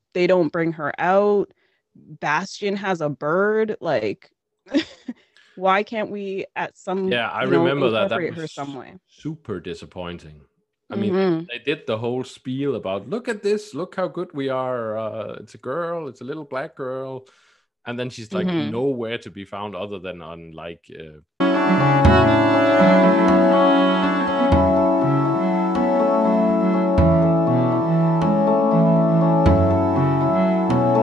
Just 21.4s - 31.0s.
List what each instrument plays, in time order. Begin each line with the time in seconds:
Already playing: harmonium F#3 E4 A4 C#5, viola C#4, hammered dulcimer C#4 E4 F#4
21.54 viola D4, hammered dulcimer F#4
21.67 cello F#3
21.80 cello C#3, hammered dulcimer C#4, frame drum
22.04 cello A2, hammered dulcimer E4, viola F#4, frame drum
22.27 viola D4
22.54 hammered dulcimer C#4
22.79 cello F#3, hammered dulcimer E4, frame drum
23.03 cello F#3, viola A3, hammered dulcimer E4
23.16 cello F#3
23.26 viola B3, hammered dulcimer C#4, frame drum
23.52 viola C#4, hammered dulcimer F#4
23.66 cello F#3
24.03 viola D4, hammered dulcimer F#4, frame drum
24.20 viola C4
24.27 viola C#4, hammered dulcimer C#4, frame drum
24.39 cello B3
24.51 cello F#3, harmonium F#3 E4 A4, hammered dulcimer E4, frame drum
24.76 hammered dulcimer A4
25.01 cello C#3, hammered dulcimer F#4
25.25 hammered dulcimer E4
25.38 cello F#3
25.75 cello B3, hammered dulcimer C#4, frame drum
25.99 hammered dulcimer A3
26.24 cello F#3, hammered dulcimer E4
26.49 frame drum
26.61 cello F#3
26.73 hammered dulcimer C#4
26.98 cello E3, harmonium E3 D4, hammered dulcimer E4, frame drum
27.22 hammered dulcimer A4
27.47 cello B2, hammered dulcimer F#4
27.72 hammered dulcimer E4
27.85 cello E3
28.22 cello G#3, hammered dulcimer C#4, frame drum
28.47 hammered dulcimer A3
28.71 cello E3, hammered dulcimer E4
28.96 frame drum
29.08 cello E3
29.21 hammered dulcimer C#4
29.45 cello F#2, harmonium F#3 E4, hammered dulcimer E4, frame drum
29.70 hammered dulcimer A4
29.94 cello C#3, hammered dulcimer F#4
30.21 hammered dulcimer E4
30.32 cello F#3
30.69 cello B2, hammered dulcimer C#4, frame drum
30.95 hammered dulcimer A3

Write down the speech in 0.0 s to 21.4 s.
They don't bring her out. Bastion has a bird. Like, why can't we at some yeah, I you know, remember that. That her was some way? super disappointing. I mean, Mhm. they did the whole spiel about look at this, look how good we are. Uh, it's a girl, it's a little black girl, and then she's like Mhm. nowhere to be found other than on like uh,